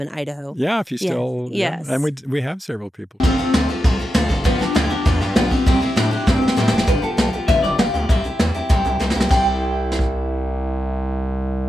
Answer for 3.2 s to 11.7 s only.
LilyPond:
<<
  \new Staff \with { instrumentName = "Clean electric guitar" } { \time 4/4 \key c \major \tempo 4 = 198 c'4. r2 r8 | b8 d'8 e'8 d'4 r8 b8 c'8~ | c'8 c'8 d'4 c'4 r4 | b'8 a'4 r8 e''8 d''8 f''8 d''8 |
e''2. r4 | g''1~ | g''1 | }
  \new Staff \with { instrumentName = "Steel-string acoustic guitar" } { \time 4/4 \key c \major <f c' f' a'>8 <c' f' a'>8 <f c' f' a'>8 <c' f' a'>8 <f c' f' a'>8 <c' f' a'>8 <f c' f' a'>8 <c' f' a'>8 | <g, d f b f' g'>8 <f b f' g'>8 <g, d f b f' g'>8 <f b f' g'>8 <f b f' g'>8 <f b f' g'>8 <g, d f b f' g'>8 <f b f' g'>8 | <c g c' e' g'>8 <c' e' g'>8 <c g c' e' g'>8 <c' e' g'>8 <g c' e' g'>8 <c' e' g'>8 <c g c' e' g'>8 <c' e' g'>8 | <g, d f b f' g'>8 <f b f' g'>8 <f b f' g'>8 <f b f' g'>8 <g, d f b f' g'>8 <f b f' g'>8 <f b f' g'>8 <f b f' g'>8 |
<c g c' e' g'>8 <c' e' g'>8 <g c' e' g'>8 <c' e' g'>8 <c g c' e' g'>8 <c' e' g'>8 <g c' e' g'>8 <c' e' g'>8 | <c g c' e' g'>1~ | <c g c' e' g'>1 | }
  \new Staff \with { instrumentName = "Analog synth bass" } { \clef bass \time 4/4 \key c \major f,,8 f,,8 d,8 d,8 c,8 c,8 d,8 fis,,8 | g,,8 g,,8 d,8 d,8 e,8 g,8 b,,8 b,,8 | c,8 c,8 a,8 a,8 g,8 g,8 a,8 f,,8 | g,,8 g,,8 b,,8 b,,8 g,,8 g,,8 g,,8 d,8 |
c,8 c,8 e,8 e,8 c,8 c,8 c,8 c,8 | c,1~ | c,1 | }
  \new DrumStaff \with { instrumentName = "Drums" } \drummode { \time 4/4 <bd cymr sn>8 cymr8 <cymr sn>8 cymr8 <bd cymr>8 cymr8 <cymr sn>8 <bd cymr>8 | <bd cymr>8 <cymr sn>8 <cymr sn>8 cymr8 <bd cymr sn>8 <cymr sn>8 <cymr sn>8 <bd cymr>8 | <bd cymr>8 cymr8 <cymr sn>8 cymr8 \tuplet 3/2 { <bd sn>8 r8 sn8 sn8 sn8 sn8 } | <hh bd>8 hh8 <hh sn>8 hh8 <hh bd>8 hh8 <hh sn>8 hh8 |
<hh bd>8 hh8 <hh sn>8 hh8 <hh bd>8 hh8 \tuplet 3/2 { sn8 sn8 sn8 } | <cymc bd>4 r4 sn16 bd8. r4 | r4 r4 r4 r4 | }
>>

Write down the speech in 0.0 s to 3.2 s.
in Idaho. Yeah, if you still, yes. Yeah. And we, we have several people